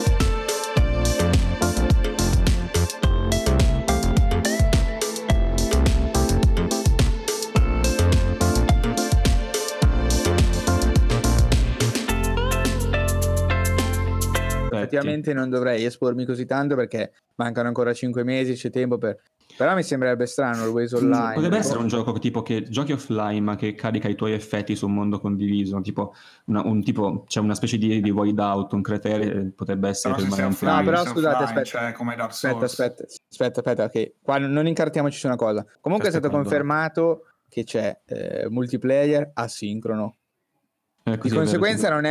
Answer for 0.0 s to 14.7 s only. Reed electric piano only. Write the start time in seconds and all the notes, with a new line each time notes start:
0.76 A3 C4 D4 F4
1.61 A3 C4 D4 F4
2.18 A3 C4 D4 F4
3.02 A3 C4 E4 G4
3.88 E3 A3 C4 G4
4.44 A3 C4 E4 G4
5.29 A3 C4 E4 G4
6.14 A3 C4 E4 G4
6.71 A3 C4 E4 G4
7.55 A3 C4 D4 F4
8.40 A3 C4 D4 F4
8.97 A3 C4 D4 F4
9.81 A3 C4 D4 F4
10.67 A3 C4 D4 F4
11.24 A3 C4 D4 F4
12.08 A3 C4 G4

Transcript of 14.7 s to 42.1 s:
Effetti. Effettivamente non dovrei espormi così tanto perché mancano ancora 5 mesi, c'è tempo per... Però mi sembrerebbe strano Always mm, online. Potrebbe essere un gioco tipo che giochi offline ma che carica i tuoi effetti su un mondo condiviso, tipo una, un tipo, c'è cioè una specie di, di void out, un cratere, potrebbe essere però permanente. No, però scusate, offline, aspetta, cioè come Dark Souls. aspetta, aspetta, aspetta, aspetta, ok. Qua non incartiamoci su una cosa. Comunque è stato confermato che c'è eh, multiplayer asincrono eh, di conseguenza non è